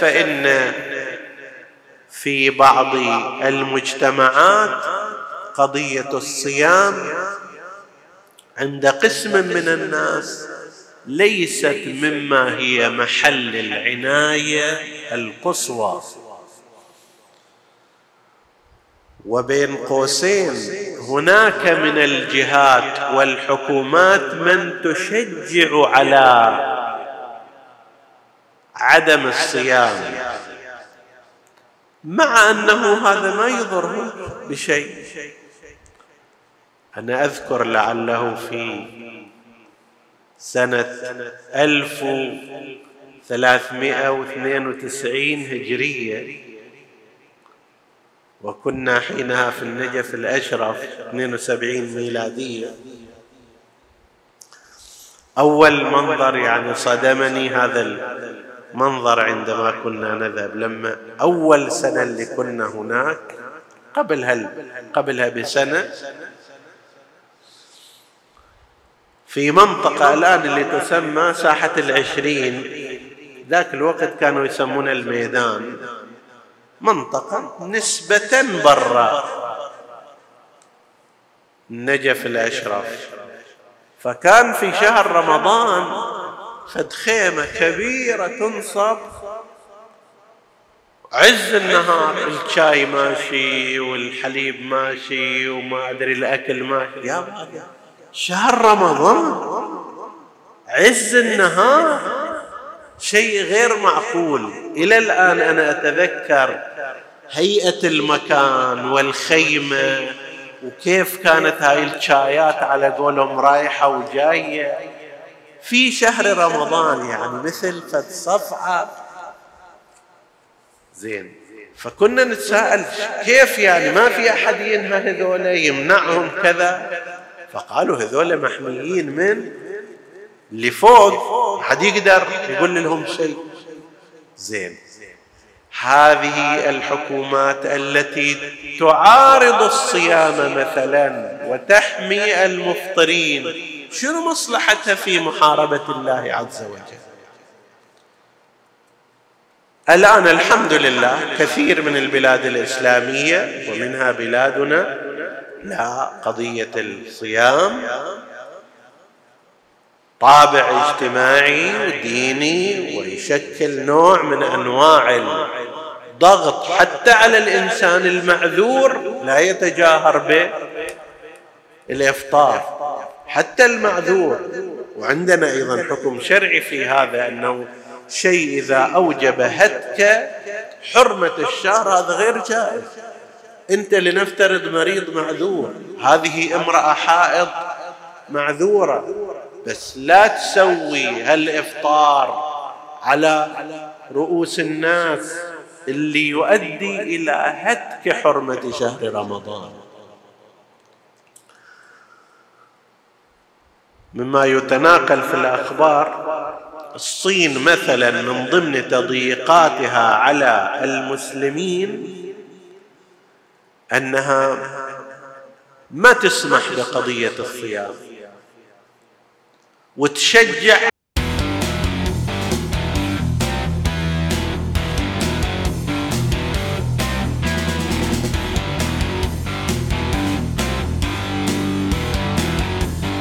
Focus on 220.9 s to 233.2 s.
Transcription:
221.16 E1 E2 B2 E3, kick, open hi-hat
221.39 G1 G2 D3 G3, kick
221.61 E1 E2 B2 E3, snare, open hi-hat
221.84 F#1 F#2 C#3 F#3, kick
222.06 E1 E2 B2, kick, open hi-hat
222.28 G1 G2 D3 G3
222.40 snare
222.50 E1 E2 B2, snare, open hi-hat
222.72 E1 E2 B2 E3, kick
222.94 G1 G2 D3 G3, kick, open hi-hat
223.17 E1 E2 B2
223.40 C2 C3 G3 C4, snare, open hi-hat
223.63 E1 E2 B2
223.85 E2 E3 B3 E4, kick, open hi-hat
224.30 E1 E2 B2 E3, snare, open hi-hat
224.53 E1 E2 B2
224.75 E1 E2 B2 E3, kick, open hi-hat
224.98 G1 G2 D3 G3, kick
225.20 E1 E2 B2 E3, snare, open hi-hat
225.43 F#1 F#2 C#3 F#3, kick
225.65 E1 E2 B2, kick, open hi-hat
225.87 G1 G2 D3 G3
226.10 E1 E2 B2, snare, open hi-hat
226.32 E1 E2 B2 E3, kick
226.53 G1 G2 D3 G3, kick, open hi-hat
226.77 E1 E2 B2
226.98 C2 C3 G3 C4, snare, open hi-hat
227.21 E1 E2 B2
227.42 E2 E3 B3 E4, snare
227.57 snare
227.68 snare
227.79 snare
227.88 E1 E2 B2 E3, snare
228.02 snare
228.11 E1 E2 B2, snare
228.24 snare
228.33 E1 E2 B2 E3, kick, open hi-hat
228.55 G1 G2 D3 G3, kick
228.77 E1 E2 B2 E3, snare, open hi-hat
229.01 F#1 F#2 C#3 F#3, kick
229.23 E1 E2 B2, kick, open hi-hat
229.45 G1 G2 D3 G3
229.67 E1 E2 B2, snare, open hi-hat
229.91 E1 E2 B2 E3, kick
230.13 G1 G2 D3 G3, kick, open hi-hat
230.26 snare
230.34 E1 E2 B2
230.57 C2 C3 G3 C4, snare, open hi-hat
230.79 E1 E2 B2
231.02 G1 G2 D3 G3, kick, open hi-hat
231.47 snare, open hi-hat
231.91 E1 E2 B2 E3, kick, open hi-hat
232.14 G1 G2 D3 G3, kick
232.36 E1 E2 B2 E3, snare, open hi-hat
232.59 F#1 F#2 C#3 F#3, kick
232.81 E1 E2 B2, kick, open hi-hat
233.03 G1 G2 D3 G3

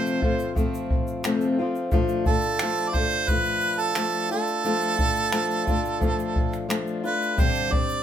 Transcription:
Already playing: F2 C3 F3 A3 C4 F4 C5
0.06 shaker
0.21 F3 A3 C4 F4, kick
0.39 shaker
0.55 F3 A3 C4 F4, kick, shaker
0.74 shaker
0.91 kick
1.07 shaker
1.24 F2 C3 F3 A3 C4 F4, finger snap, shaker
1.41 shaker
1.59 F3 A3 C4 F4
1.75 shaker
1.91 F3 A3 D4 F4, kick, shaker
2.08 shaker
2.26 A3 D4 F4 A4, kick, shaker
2.42 shaker
2.59 F3 A3 D4 F4, finger snap, shaker
2.78 shaker
2.89 D5
2.94 A3 D4 F4 C5, kick, shaker
3.11 shaker
3.28 F3 A3 D4 F4 B4, kick, shaker
3.45 shaker
3.61 shaker
3.79 A4, shaker
3.95 F3 A3 D4 F4, finger snap, shaker
4.12 shaker
4.30 A3 D4 F4 A4, shaker
4.47 shaker
4.64 F3 A3 D4 F4, shaker
4.81 shaker
4.99 A3 D4 F4, kick, shaker
5.15 shaker
5.32 F3 A3 D4 F4, finger snap, shaker
5.51 shaker
5.67 A3 D4 F4, kick, shaker
5.85 shaker
6.00 F3 A3 D4 F4, kick, shaker
6.19 shaker
6.36 kick
6.53 finger snap, shaker
6.69 F3 A3 D4 F4, finger snap, shaker
6.87 shaker
7.04 A3 D4 F4 B4, shaker
7.22 shaker
7.37 G2 D3 G3 C4 D4 G4 C5, kick, shaker
7.55 shaker
7.70 G3 C4 D4 G4 D5, kick
7.89 shaker

